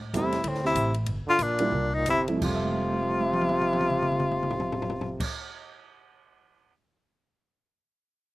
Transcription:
Already playing: A2
0.14 E2 C3 G3 A3 C4 E4, kick, hi-hat pedal, ride
0.33 snare, ride
0.44 D2 A2, kick, ride
0.48 C4
0.55 snare
0.63 C3 E4, snare
0.75 A1, kick, hi-hat pedal, ride
0.94 ride
1.06 G1, kick, ride
1.27 D3 F4, muted upright bass stroke
1.39 A#1 A#2, kick, hi-hat pedal, ride
1.43 D4
1.59 G3 A#3 D4 E4, ride
1.72 C2, kick
1.94 A#2 D#4
2.06 G1 C3, kick, hi-hat pedal, ride
2.10 E4
2.28 F2 G3 A3 C4 E4, ride
2.36 F3
2.42 F1 C3 G3 F4, kick, crash
2.49 A3
2.55 E5
2.64 high tom
2.71 high tom
2.80 high tom
2.92 high tom
3.03 high tom
3.10 high tom
3.21 high tom
3.33 mid tom
3.41 mid tom
3.49 mid tom
3.62 mid tom
3.73 mid tom
3.81 mid tom
3.90 mid tom
4.02 mid tom
4.12 mid tom
4.20 mid tom
4.31 mid tom
4.43 mid tom
4.50 floor tom
4.60 floor tom
4.72 floor tom
4.82 floor tom
4.90 floor tom
5.01 floor tom
5.20 kick, crash

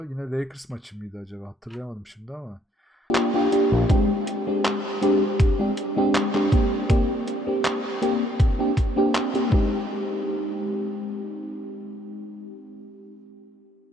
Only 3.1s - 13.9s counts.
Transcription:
Already playing: A#3 D4 F4 G4
3.15 clap, closed hi-hat
3.34 A#3 D4 F4 G4
3.52 A#3 D4 F4 G4, closed hi-hat
3.72 A#1
3.89 G#3 C4 D4 G4, kick, closed hi-hat
4.27 closed hi-hat
4.47 G#3 C4 D4 G4
4.65 clap, closed hi-hat
5.01 G#3 C4 D4 G4, closed hi-hat
5.40 kick, closed hi-hat
5.59 G#3 C4 D4 G4
5.77 closed hi-hat
5.96 G#3 C4 D4 G4
6.15 clap, closed hi-hat
6.34 G#3 C4 D4 G4, clap
6.52 A#3 C4 D4 G4, kick, closed hi-hat
6.89 A#3 C4 D4 G4, kick, closed hi-hat
7.28 closed hi-hat
7.47 A#3 C4 D4 G4
7.65 clap, closed hi-hat
8.01 A#3 C4 D4 G4, closed hi-hat
8.40 kick, closed hi-hat
8.59 A#3 C4 D4 G4
8.77 kick, closed hi-hat
8.96 A#3 C4 D4 G4
9.15 clap, closed hi-hat
9.34 A#3 C4 D4 G4, closed hi-hat
9.50 G#3 C4 D#4, kick
9.54 G4

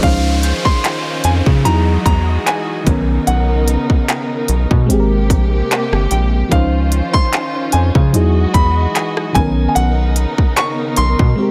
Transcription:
Already playing: G#4 D6
0.00 C#2 D#3 F3 C#4 F4 C5 F5, kick, closed hi-hat, downlifter
0.05 D#4 C5
0.43 G6, closed hi-hat
0.65 C6, kick
0.84 clap, closed hi-hat
1.24 F2 G#5, closed hi-hat
1.46 C#3, kick
1.64 E2 E3 F#3 G#3 D#4 E4 F#4 D#5 A#5, closed hi-hat
1.74 G#4
2.06 E2 A#5, kick, closed hi-hat
2.46 G#5, clap, closed hi-hat
2.84 B1 C#3 D#3 B3 D#4 A#4, kick, closed hi-hat
2.88 C#4 A#4
3.27 B1 F#5, closed hi-hat
3.68 closed hi-hat
3.90 kick
4.09 clap, closed hi-hat
4.48 B1, closed hi-hat
4.71 B2, kick
4.87 G#1 C3 G#3 A#3 C4 G4, closed hi-hat
4.91 G4 G#4
5.00 A#4
5.30 A#1, kick, closed hi-hat
5.71 clap, closed hi-hat
5.92 G1, cross-stick
6.11 A#1 G5, closed hi-hat
6.49 C#2 D#3 F3 C#4 F4 C5 F5, kick, closed hi-hat
6.53 D#4 C5
6.92 closed hi-hat
7.13 C6, kick
7.33 clap, closed hi-hat
7.72 F2 G#5, closed hi-hat
7.95 C#3, kick
8.13 E2 E3 F#3 G#3 D#4 E4 F#4 G#4 D#5, closed hi-hat
8.54 E2 B5, kick, closed hi-hat
8.95 G#5, clap, closed hi-hat
9.17 cross-stick
9.33 B1 C#3 D#3 B3 D#4 A#4 G#5, kick, closed hi-hat
9.37 C#4 A#4
9.69 G#5
9.75 B1 F#5, closed hi-hat
10.16 closed hi-hat
10.38 kick
10.56 C#6, clap, closed hi-hat
10.96 B1 C6, closed hi-hat
11.19 B2, kick
11.36 C3 G#3 C4 G4
11.40 G4 A#4

